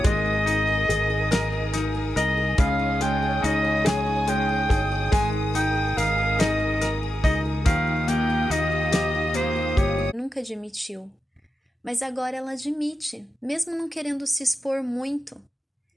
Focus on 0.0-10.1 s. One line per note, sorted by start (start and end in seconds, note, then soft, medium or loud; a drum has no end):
0.00 0.14 F3 medium
0.00 0.25 D#4 medium
0.00 2.55 D#6 medium
0.04 0.86 G#1 loud
0.04 2.55 G#3 medium
0.04 0.45 A#3 medium
0.04 0.67 G#4 medium
0.04 5.09 G#4 medium
0.04 2.57 A#4 medium
0.04 1.86 D#5 loud
0.04 kick loud
0.04 closed hi-hat medium
0.26 0.89 D#4 medium
0.46 1.30 A#3 medium
0.46 1.72 D#4 medium
0.46 closed hi-hat medium
0.67 1.09 G#4 medium
0.89 2.12 G#1 medium
0.89 1.52 D#4 medium
0.89 2.55 G#4 medium
0.89 closed hi-hat soft
1.10 1.31 G#4 medium
1.31 1.72 A#3 medium
1.31 1.94 G#4 medium
1.31 2.15 A#4 medium
1.31 snare loud
1.31 closed hi-hat medium
1.52 2.15 D#4 medium
1.73 2.59 A#3 medium
1.73 2.56 D#4 medium
1.73 snare soft
1.73 closed hi-hat soft
1.95 2.37 G#4 medium
2.16 2.56 C2 medium
2.16 2.79 D#4 medium
2.16 2.57 A#4 medium
2.16 2.61 D#5 loud
2.16 closed hi-hat medium
2.37 2.59 G#4 medium
2.58 3.39 C#2 loud
2.58 5.08 C#3 medium
2.58 3.01 G#3 medium
2.58 3.22 G#4 medium
2.58 5.10 C#5 medium
2.58 3.01 F5 loud
2.58 7.62 D#6 medium
2.58 kick loud
2.58 closed hi-hat medium
2.79 3.43 D#4 medium
3.01 4.26 G#3 medium
3.01 3.85 G#3 medium
3.01 3.46 G5 loud
3.01 closed hi-hat medium
3.23 3.64 G#4 medium
3.42 4.66 C#2 loud
3.42 5.08 D#4 medium
3.42 4.06 D#4 medium
3.42 3.88 D#5 loud
3.42 closed hi-hat medium
3.64 3.86 G#4 medium
3.85 4.27 G#3 medium
3.85 4.68 G#4 medium
3.85 4.49 G#4 medium
3.85 4.30 G#5 loud
3.85 snare loud
3.85 closed hi-hat medium
4.06 4.70 D#4 medium
4.28 5.53 G#3 medium
4.28 5.10 G#3 medium
4.28 5.12 G5 loud
4.28 closed hi-hat medium
4.49 4.91 G#4 medium
4.69 5.10 G1 medium
4.69 5.32 D#4 medium
4.69 5.11 G#4 medium
4.69 kick medium
4.69 closed hi-hat medium
4.91 5.12 G#4 medium
5.12 5.93 G#1 loud
5.12 6.38 D#3 medium
5.12 7.62 G#3 medium
5.12 5.74 G#4 medium
5.12 7.64 G#4 medium
5.12 7.64 A#4 medium
5.12 5.29 G#5 loud
5.12 kick loud
5.12 closed hi-hat medium
5.33 5.96 D#4 medium
5.53 6.81 A#3 medium
5.53 6.38 D#4 medium
5.53 5.99 G5 loud
5.53 closed hi-hat soft
5.75 6.17 G#4 medium
5.97 7.20 G#1 loud
5.97 6.59 D#4 medium
5.97 6.80 A#4 medium
5.97 6.41 F5 loud
5.97 closed hi-hat medium
6.18 6.38 G#4 medium
6.39 7.66 D#3 medium
6.39 7.22 D#4 medium
6.39 7.02 G#4 medium
6.39 6.97 D#5 loud
6.39 snare loud
6.39 closed hi-hat medium
6.60 7.23 D#4 medium
6.81 8.09 A#3 medium
6.81 7.63 A#4 medium
6.81 snare soft
6.81 closed hi-hat medium
7.03 7.44 G#4 medium
7.24 7.64 C#2 medium
7.24 7.65 D#4 medium
7.24 7.87 D#4 medium
7.24 7.40 D#5 medium
7.24 kick medium
7.24 closed hi-hat medium
7.45 7.66 G#4 medium
7.65 8.47 D#2 loud
7.65 10.13 D#3 medium
7.65 8.92 F3 medium
7.65 10.13 G4 medium
7.65 8.29 G4 medium
7.65 10.13 F5 medium
7.65 8.10 F5 loud
7.65 10.13 D#6 medium
7.65 kick loud
7.65 closed hi-hat medium
7.87 8.50 D#4 medium
8.08 9.33 A#3 medium
8.08 9.34 A#3 medium
8.08 8.53 G5 medium
8.08 closed hi-hat soft
8.30 8.71 G4 medium
8.50 9.73 D#2 medium
8.50 10.13 D#4 medium
8.50 9.14 D#4 medium
8.50 9.37 D#5 loud
8.50 closed hi-hat medium
8.72 8.92 G4 medium
8.92 10.13 F3 medium
8.92 9.76 G4 medium
8.92 9.55 G4 medium
8.92 snare loud
8.92 closed hi-hat medium
9.15 9.77 D#4 medium
9.34 10.13 A#3 medium
9.34 9.79 C5 medium
9.34 closed hi-hat medium
9.56 9.97 G4 medium
9.77 10.13 G1 medium
9.77 10.13 D#4 medium
9.77 10.13 G4 medium
9.77 10.13 C#5 medium
9.77 kick medium
9.77 closed hi-hat medium
9.98 10.13 G4 medium